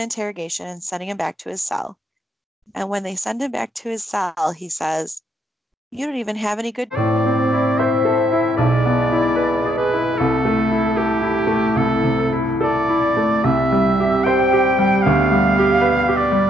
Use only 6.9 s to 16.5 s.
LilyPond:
<<
  \new Staff \with { instrumentName = "Flute" } { \time 4/4 \key a \minor \tempo 4 = 75 d''4 e''4 d''4. b'8 | a'4 g'4 a'8 r8 d''4 | e''4 g''4 f''4. d''8 | }
  \new Staff \with { instrumentName = "Oboe" } { \time 4/4 \key a \minor d''4 e''4 d''4. b'8 | a'4 g'4 a'8 r8 d''4 | e''4 g''4 f''4. d''8 | }
  \new Staff \with { instrumentName = "Grand piano" } { \time 4/4 \key a \minor \tuplet 3/2 { a,8 c'8 e'8 c''8 a'8 e'8 b,,8 b8 e'8 b'8 gis'8 e'8 } | \tuplet 3/2 { c,8 a8 e'8 a'8 e'8 a8 c,8 c8 e'8 a'8 e'8 a8 } | \tuplet 3/2 { c,8 g8 g'8 c''8 g'8 g8 d,8 g8 g'8 b'8 g'8 g8 } | }
  \new Staff \with { instrumentName = "Clarinet" } { \time 4/4 \key a \minor e'1 | e'2.~ e'8 r8 | c'2 b2 | }
  \new Staff \with { instrumentName = "Bassoon" } { \clef bass \time 4/4 \key a \minor c'2 gis2 | a2.~ a8 r8 | g1 | }
>>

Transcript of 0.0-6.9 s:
interrogation and sending him back to his cell. And when they send him back to his cell, he says, You don't even have any good